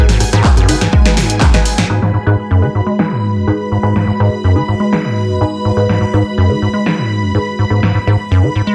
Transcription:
Already playing: ambient pad G#3 F#4 B4 F#5, string machine G#5
0.09 acid bass G#2, snare, open hi-hat
0.20 acid bass G#2, cross-stick, open hi-hat
0.33 acid bass G#2, synth stab D#4 G#4 B4, cross-stick, snare, closed hi-hat
0.44 kick, clap
0.57 acid bass F#2, cross-stick, closed hi-hat
0.69 acid bass D#3, synth stab D#4 G#4 B4, open hi-hat
0.81 acid bass G#2, cross-stick, snare, closed hi-hat
0.93 acid bass G#3, kick
1.06 synth stab D#4 G#4 B4, snare, closed hi-hat
1.17 acid bass G#2, snare, open hi-hat
1.30 closed hi-hat
1.41 acid bass F#2, kick, snare, clap
1.54 acid bass G#2, synth stab D#4 G#4 B4, snare, closed hi-hat
1.65 open hi-hat
1.78 acid bass G#2, snare, closed hi-hat
1.89 acid bass G#2, ambient pad G#3, synth stab D#4 G#4 B4, string machine B5
1.95 ambient pad F#4
2.02 acid bass G#2, snare
2.14 acid bass G#2
2.27 acid bass G#2, synth stab D#4 G#4 B4
2.39 ambient pad B4
2.51 acid bass F#2
2.58 ambient pad D#5
2.62 acid bass D#3, synth stab D#4 G#4 B4
2.75 acid bass G#2
2.87 acid bass G#3
2.99 synth stab D#4 G#4 B4, snare
3.11 acid bass G#2
3.35 acid bass F#2
3.48 acid bass G#2, synth stab D#4 G#4 B4
3.72 acid bass G#2
3.83 acid bass G#2, synth stab D#4 G#4 B4
3.96 acid bass G#2, snare
4.07 acid bass G#2
4.20 acid bass G#2, synth stab D#4 G#4 B4
4.44 acid bass F#2
4.56 acid bass D#3, synth stab D#4 G#4 B4
4.68 acid bass G#2
4.80 acid bass G#3
4.93 synth stab D#4 G#4 B4, snare
5.04 acid bass G#2
5.28 acid bass F#2
5.41 acid bass G#2, synth stab D#4 G#4 B4
5.65 acid bass G#2
5.77 acid bass G#2, synth stab D#4 G#4 B4
5.89 acid bass G#2, snare
6.01 acid bass G#2
6.14 acid bass G#2, synth stab D#4 G#4 B4
6.38 acid bass F#2
6.49 acid bass D#3, synth stab D#4 G#4 B4
6.62 acid bass G#2
6.74 acid bass G#3
6.86 synth stab D#4 G#4 B4, snare
6.98 acid bass G#2
7.22 acid bass F#2
7.35 acid bass G#2, synth stab D#4 G#4 B4
7.59 acid bass G#2
7.70 acid bass G#2, synth stab D#4 G#4 B4
7.83 acid bass G#2, snare
7.95 acid bass G#2
8.07 acid bass G#2, synth stab D#4 G#4 B4
8.31 acid bass F#2
8.43 acid bass D#3, synth stab D#4 G#4 B4
8.55 acid bass G#2
8.67 acid bass G#3

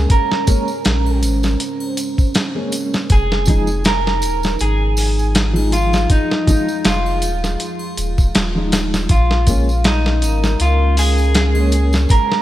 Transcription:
Already playing: felt piano G#3 A#3 C#4, ambient pad G#3 C#4, clean electric guitar G#4
0.10 clean electric guitar A#4, ambient pad C5, kick, closed hi-hat, tambourine
0.32 snare
0.46 felt piano G#3 A#3 C#4, kick, closed hi-hat, tambourine
0.68 tambourine
0.84 sub bass A#1, snare, closed hi-hat, tambourine
1.06 triangle
1.23 sub bass G#1, closed hi-hat, tambourine
1.43 snare, tambourine
1.60 closed hi-hat, tambourine
1.80 triangle
1.97 closed hi-hat, tambourine
2.18 kick, tambourine
2.34 snare, closed hi-hat, tambourine
2.55 felt piano G#3 A#3 C#4
2.72 closed hi-hat, tambourine
2.94 snare, tambourine
3.09 sub bass F1, ambient pad F3 D#4 G#4, clean electric guitar G#4, kick, closed hi-hat, tambourine
3.32 snare
3.46 felt piano F3 G#3 D#4, kick, closed hi-hat, tambourine
3.67 tambourine
3.84 clean electric guitar A#4, snare, closed hi-hat, tambourine
4.07 snare
4.22 sub bass D#1, closed hi-hat, tambourine
4.43 snare, tambourine
4.59 sub bass G#1, clean electric guitar G#4, closed hi-hat, tambourine
4.97 open hi-hat, tambourine
5.19 tambourine
5.35 snare, closed hi-hat, tambourine
5.53 felt piano F3 G#3, triangle
5.59 felt piano D#4
5.72 clean electric guitar F4, closed hi-hat, tambourine
5.93 snare, tambourine
6.10 clean electric guitar D#4, ambient pad F4, kick, closed hi-hat, tambourine
6.31 snare
6.47 felt piano F3 G#3 D#4, kick, closed hi-hat, tambourine
6.68 tambourine
6.85 sub bass F1, clean electric guitar F4, snare, closed hi-hat, tambourine
7.06 triangle
7.22 sub bass D#1, closed hi-hat, tambourine
7.44 snare, tambourine
7.60 closed hi-hat, tambourine
7.79 triangle
7.97 sub bass D#1, closed hi-hat, tambourine
8.18 kick, tambourine
8.35 sub bass D#1, snare, closed hi-hat, tambourine
8.55 felt piano F3 G#3 D#4
8.72 snare, closed hi-hat, tambourine
8.94 snare, tambourine
9.09 sub bass A#1, ambient pad G#3 C#4 A#4, clean electric guitar F4, kick, closed hi-hat, tambourine
9.31 snare
9.47 felt piano G#3 A#3 C#4, kick, closed hi-hat, tambourine
9.69 tambourine
9.84 clean electric guitar D#4, snare, closed hi-hat, tambourine
10.06 snare
10.22 sub bass G#1, closed hi-hat, tambourine
10.44 snare, tambourine
10.60 sub bass C#2, clean electric guitar F4, closed hi-hat, tambourine
10.97 clean electric guitar G#4, open hi-hat, tambourine
11.18 tambourine
11.35 snare, closed hi-hat, tambourine
11.54 felt piano G#3 A#3, triangle
11.60 felt piano C#4
11.72 closed hi-hat, tambourine
11.93 snare, tambourine
12.09 clean electric guitar A#4, ambient pad C5, kick, closed hi-hat, tambourine
12.32 snare

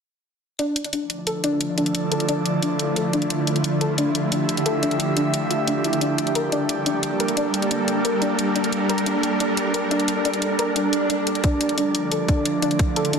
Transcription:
0.59 synth drone D3 A3 E4 F4, analog synth pad D4, synth pluck D4, closed hi-hat
0.76 closed hi-hat
0.84 closed hi-hat
0.93 synth pluck D4, closed hi-hat
1.00 analog synth pad F3
1.10 closed hi-hat
1.27 synth pluck A4, closed hi-hat
1.39 analog synth pad A4
1.44 synth pluck D4, closed hi-hat
1.53 analog synth pad D5
1.61 closed hi-hat
1.78 synth pluck D4, closed hi-hat
1.86 closed hi-hat
1.95 closed hi-hat
2.12 synth pluck A4, closed hi-hat
2.20 closed hi-hat
2.29 synth pluck D4, closed hi-hat
2.46 closed hi-hat
2.62 synth pluck D4, closed hi-hat
2.79 closed hi-hat
2.96 synth pluck A4, closed hi-hat
3.13 synth pluck D4, closed hi-hat
3.22 closed hi-hat
3.30 closed hi-hat
3.47 synth pluck D4, closed hi-hat
3.56 closed hi-hat
3.64 closed hi-hat
3.81 synth pluck A4, closed hi-hat
3.88 analog synth pad E5
3.98 synth pluck D4, closed hi-hat
4.10 analog synth pad G4
4.15 closed hi-hat
4.32 synth pluck D4, closed hi-hat
4.49 closed hi-hat
4.57 closed hi-hat
4.66 synth pluck A4, closed hi-hat
4.83 synth pluck D4, closed hi-hat
4.91 closed hi-hat
5.00 closed hi-hat
5.17 synth pluck D4, closed hi-hat
5.34 closed hi-hat
5.51 synth pluck F4, closed hi-hat
5.67 synth pluck D4, closed hi-hat
5.84 synth pluck E4, closed hi-hat
5.93 closed hi-hat
6.01 synth drone G3 D4 A4 A#4, synth pluck D4, closed hi-hat
6.18 closed hi-hat
6.27 closed hi-hat
6.35 synth pluck A#4, closed hi-hat
6.52 synth pluck D4, closed hi-hat
6.69 closed hi-hat
6.79 analog synth pad A#3
6.86 synth pluck D4, closed hi-hat
6.92 analog synth pad D5
7.03 closed hi-hat
7.20 synth pluck A#4, closed hi-hat
7.28 closed hi-hat
7.37 synth pluck D4, closed hi-hat
7.54 closed hi-hat
7.62 closed hi-hat
7.71 synth pluck D4, closed hi-hat
7.88 closed hi-hat
8.05 synth pluck A#4, closed hi-hat
8.22 synth pluck D4, closed hi-hat
8.39 closed hi-hat
8.56 synth pluck D4, closed hi-hat
8.64 closed hi-hat
8.72 closed hi-hat
8.89 synth pluck A#4, closed hi-hat
8.98 closed hi-hat
9.06 synth pluck D4, closed hi-hat
9.23 closed hi-hat
9.40 synth pluck D4, closed hi-hat
9.57 closed hi-hat
9.74 synth pluck A#4, closed hi-hat
9.91 synth pluck D4, closed hi-hat
10.00 closed hi-hat
10.08 closed hi-hat
10.25 synth pluck D4, closed hi-hat
10.33 closed hi-hat
10.42 closed hi-hat
10.59 synth pluck A#4, closed hi-hat
10.76 synth pluck D4, closed hi-hat, swell
10.93 closed hi-hat
11.10 synth pluck D4, closed hi-hat
11.27 closed hi-hat
11.35 closed hi-hat
11.44 synth drone D3 A3 E4 F4, synth pluck D4, kick, closed hi-hat
11.60 analog synth pad F3, closed hi-hat
11.69 closed hi-hat
11.78 synth pluck D4, closed hi-hat
11.95 closed hi-hat
12.12 synth pluck A4, closed hi-hat
12.28 synth pluck D4, analog synth pad A4, kick, closed hi-hat
12.45 closed hi-hat
12.62 synth pluck D4, closed hi-hat
12.71 closed hi-hat
12.79 kick, closed hi-hat
12.96 synth pluck A4, closed hi-hat
13.05 closed hi-hat
13.13 synth pluck D4, closed hi-hat

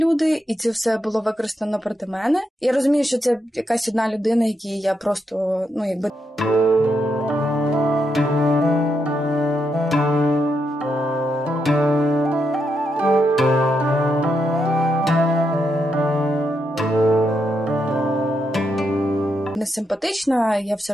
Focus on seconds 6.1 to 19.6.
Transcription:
Already playing: guzheng D3, hammered dulcimer A3 C4 D4
6.38 guzheng A2, bass clarinet A2, hammered dulcimer A3, xiao A4, high woodblock
6.48 xiao G4
6.54 hammered dulcimer A3, xiao A4
6.78 bass clarinet D3
6.84 bass clarinet C3, hammered dulcimer C4, xiao C5
7.21 xiao E5
7.28 bass clarinet D3, hammered dulcimer D4, xiao D5, low woodblock
7.66 hammered dulcimer G4
7.73 hammered dulcimer E4, xiao E5
8.15 guzheng D3, bass clarinet D3, hammered dulcimer D4, xiao D5, high woodblock
8.24 bass clarinet C3
8.32 bass clarinet D3
8.62 bass clarinet E3, xiao E5
8.98 bass clarinet E3
9.05 bass clarinet D3, hammered dulcimer D4, xiao D5, low woodblock
9.72 bass clarinet E3, xiao E5
9.88 guzheng D3, xiao E5
9.93 bass clarinet D3, hammered dulcimer D4, xiao D5, high woodblock
10.80 bass clarinet C3, hammered dulcimer C4, xiao C5, low woodblock
11.46 bass clarinet E3, hammered dulcimer E4, xiao E5
11.55 xiao A5 C6
11.61 bass clarinet E3, xiao E5 G5
11.65 guzheng D3, bass clarinet D3, hammered dulcimer D4, xiao D5, high woodblock
12.26 xiao G5
12.31 hammered dulcimer E4, xiao E5
12.54 xiao G5, low woodblock
12.61 xiao A5
12.68 xiao G5
12.76 xiao A5
12.86 xiao G5
12.93 hammered dulcimer A4, xiao A5
12.99 bass clarinet G3, hammered dulcimer G4, xiao G5
13.38 guzheng C3, bass clarinet C3, hammered dulcimer C4, xiao C5, high woodblock
13.80 bass clarinet D3, hammered dulcimer D4, xiao D5
14.22 bass clarinet E3, hammered dulcimer E4, xiao E5, low woodblock
14.65 hammered dulcimer G4, xiao G5
15.03 bass clarinet G3, xiao G5
15.07 guzheng E3, bass clarinet E3, hammered dulcimer E4, xiao E5, high woodblock
15.46 bass clarinet E3
15.52 bass clarinet D3, xiao D5
15.93 bass clarinet D3, hammered dulcimer D4, xiao D5, low woodblock
16.75 guzheng A2, xiao C5
16.79 bass clarinet A2, hammered dulcimer A3, xiao A4, high woodblock
17.27 xiao C5
17.67 bass clarinet D3, hammered dulcimer D4, xiao D5, low woodblock
17.87 bass clarinet C3, hammered dulcimer C4, xiao C5
18.53 bass clarinet G2, hammered dulcimer G3, guzheng G3, high woodblock
18.58 xiao G4
18.78 guzheng D4
19.46 high woodblock, low woodblock

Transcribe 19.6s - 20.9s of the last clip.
не симпатична, я все